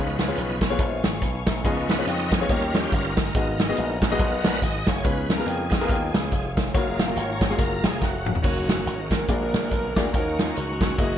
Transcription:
Already playing: C#2 C#3 F3 B3 D#4 F4 G#4 B4 C#5 F5 G#5 C#6
0.19 snare, closed hi-hat
0.28 B3 F4 G#4 C#5
0.36 B1, closed hi-hat
0.61 kick, snare, closed hi-hat
0.70 B3 F4 G#4 C#5
0.79 A#1, kick, closed hi-hat
1.04 G#1, snare, closed hi-hat
1.22 B1, kick, closed hi-hat
1.47 A#1, kick, snare, closed hi-hat
1.64 C#2 C#3 F3 B3 D#4 F4 G#4 D#5, kick, closed hi-hat
1.89 B4, snare, closed hi-hat
1.98 B3 F4 G#4 C#5
2.07 F2 D#5, closed hi-hat
2.26 D#5
2.32 C#5, kick, snare, closed hi-hat
2.41 B3 F4 G#4 C#5
2.49 D#2 D#3 G3 A#3 C#4 D#4 F4 A#4 C#5 D#5 G5 A#5, kick, closed hi-hat
2.55 G4
2.74 snare, closed hi-hat
2.80 G4
2.92 G1 A#4, kick, closed hi-hat
3.17 kick, snare, closed hi-hat
3.35 G#1 G#2 B3 F#4 G#4 D#5 F#5 G#5, kick, closed hi-hat
3.59 snare, closed hi-hat
3.69 B3 F#4 G#4 D#5
3.77 A#1, closed hi-hat
4.02 B3 F#4 A#4, kick, snare, closed hi-hat
4.12 B3 F#4 G#4 D#5
4.19 B1, kick, closed hi-hat
4.44 A#1 B4, snare, closed hi-hat
4.62 G#1 D#5, kick, closed hi-hat
4.87 F#1 C#5, kick, snare, closed hi-hat
5.04 C#2 C#3 B3 F4 G#4 B4 C#5 F5, kick, closed hi-hat
5.30 snare, closed hi-hat
5.34 A#4
5.38 B3 F4 G#4 A#4
5.46 F2 G#4, closed hi-hat
5.70 B3 D#4 F4, kick, snare, closed hi-hat
5.81 B3 E4 G#4 A#4
5.86 D#2 F4, kick, closed hi-hat
6.14 C#2, snare, closed hi-hat
6.32 F1, kick, closed hi-hat
6.57 kick, snare, closed hi-hat
6.74 F#1 G#3 A#3 F4 F#4 C#5 A#5, kick, closed hi-hat
6.99 snare, closed hi-hat
7.07 A#3 F4 F#4 A#4
7.16 G#1 C#5, closed hi-hat
7.41 kick, snare, closed hi-hat
7.50 G#3 F4 F#4 G#4
7.55 F#1 A#3 A#4, kick, closed hi-hat
7.84 F1 G#4, snare, closed hi-hat
8.02 F1 F#4, kick, snare
8.26 mid tom
8.35 floor tom
8.42 F#1 D#3 A#3 C#4 D#4 F#4 C#5 D#5 F#5 A#5, kick, crash
8.69 snare, closed hi-hat
8.86 G#1, closed hi-hat
9.11 A#4, kick, snare, closed hi-hat
9.28 A#1 A#2 D3 G#3 A#3 F#4 G#4 D5 F#5 G#5 A#5, kick, closed hi-hat
9.54 A#1, snare, closed hi-hat
9.72 B1, kick, closed hi-hat
9.96 D2 A#3 F#4 G#4 D5, kick, snare, closed hi-hat
10.13 D#2 D#3 A#3 C#4 D#4 F#4 A#4 C5 D#5 C#6, kick, closed hi-hat
10.19 C#5
10.39 F4, snare, closed hi-hat
10.56 C#2 F#4, closed hi-hat
10.81 kick, snare, closed hi-hat
10.98 F#1 E3 A#3 E4 G#4 D#5 G#5 D#6, kick, closed hi-hat

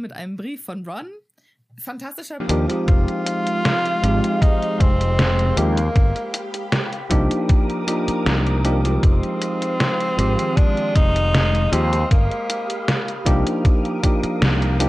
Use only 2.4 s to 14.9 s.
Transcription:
Already playing: A#4 F5 D6 D#6
2.49 D#2 F3 A#3 D4 D#4 G4, closed hi-hat
2.68 F3 G#3 C4 D#4 G4, closed hi-hat
2.87 F1 G#3 F4 C6, kick, closed hi-hat
3.08 closed hi-hat
3.26 closed hi-hat
3.47 closed hi-hat
3.65 snare, closed hi-hat
3.85 closed hi-hat
4.02 G#1 F3 G#3 C4 D#4 G4, closed hi-hat
4.24 closed hi-hat
4.42 D#4, kick, closed hi-hat
4.62 closed hi-hat
4.80 F1 C4, kick, closed hi-hat
5.01 closed hi-hat
5.19 snare, closed hi-hat
5.39 closed hi-hat
5.56 D#2 F3 G#3 A#3 C4 D#4 G4, closed hi-hat
5.77 closed hi-hat
5.95 G1 G4 B5, kick, closed hi-hat
6.16 closed hi-hat
6.34 closed hi-hat
6.54 closed hi-hat
6.72 snare, closed hi-hat
6.93 closed hi-hat
7.10 C2 F3 A#3 D4 D#4 G4 A#4 D6 D#6, kick, closed hi-hat
7.31 closed hi-hat
7.49 kick, closed hi-hat
7.70 closed hi-hat
7.87 F3 A#3 D4 D#4 G4, closed hi-hat
8.08 muted fretless electric bass stroke, closed hi-hat
8.26 C2, snare, closed hi-hat
8.47 closed hi-hat
8.64 F3 A#3 D4 D#4 G4, closed hi-hat
8.83 F3 G#3 C4 D#4 G4, closed hi-hat
9.02 F1 G#3 C4 F5 C6 D#6, kick, closed hi-hat
9.23 closed hi-hat
9.42 closed hi-hat
9.62 closed hi-hat
9.80 snare, closed hi-hat
10.00 closed hi-hat
10.17 G#1 D#3 F3 G#3 C4 G4, closed hi-hat
10.39 closed hi-hat
10.57 D4, kick, closed hi-hat
10.77 closed hi-hat
10.95 F1 D#4, kick, closed hi-hat
11.16 closed hi-hat
11.34 snare, closed hi-hat
11.55 closed hi-hat
11.72 D#2 F3 G#3 C4 D#4 G4, closed hi-hat
11.93 closed hi-hat
12.11 G1 A#3 G4 B5, kick, closed hi-hat
12.31 closed hi-hat
12.50 closed hi-hat
12.70 closed hi-hat
12.88 snare, closed hi-hat
13.08 closed hi-hat
13.25 C2 F3 A#3 D4 D#4 G4 A#4 D6 D#6, kick, closed hi-hat
13.47 closed hi-hat
13.65 kick, closed hi-hat
13.85 closed hi-hat
14.03 F3 A#3 D4 D#4 G4, kick, closed hi-hat
14.23 muted fretless electric bass stroke, closed hi-hat
14.42 C2, snare, closed hi-hat
14.62 closed hi-hat
14.79 F3 A#3 D4 D#4 G4, closed hi-hat

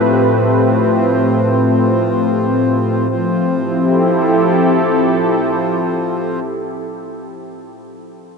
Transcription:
Already playing: A2 F3 A3 C4 G4 B4
3.09 F3 C4
3.25 C4
3.41 E4
3.58 G4
3.72 A4

